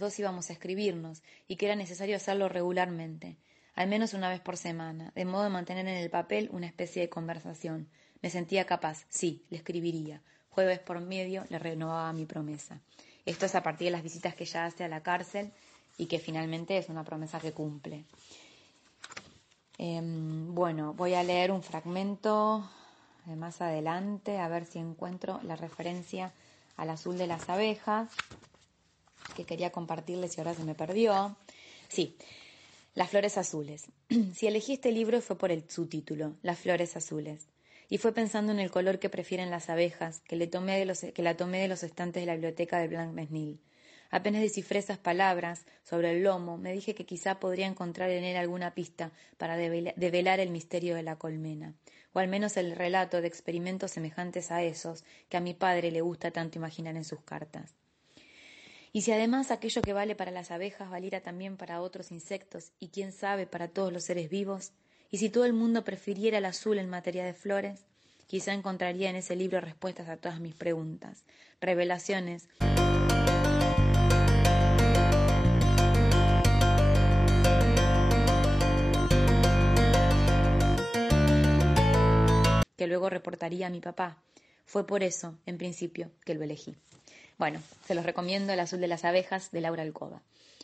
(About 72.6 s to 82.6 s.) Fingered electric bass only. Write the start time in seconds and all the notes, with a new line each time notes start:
Already playing: G1
73.78 G1
75.45 A#1
75.61 G1
76.45 G1
79.10 G1
81.11 D2
81.77 A1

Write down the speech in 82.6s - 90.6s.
que luego reportaría a mi papá. Fue por eso, en principio, que lo elegí. Bueno, se los recomiendo El azul de las abejas de Laura Alcoba.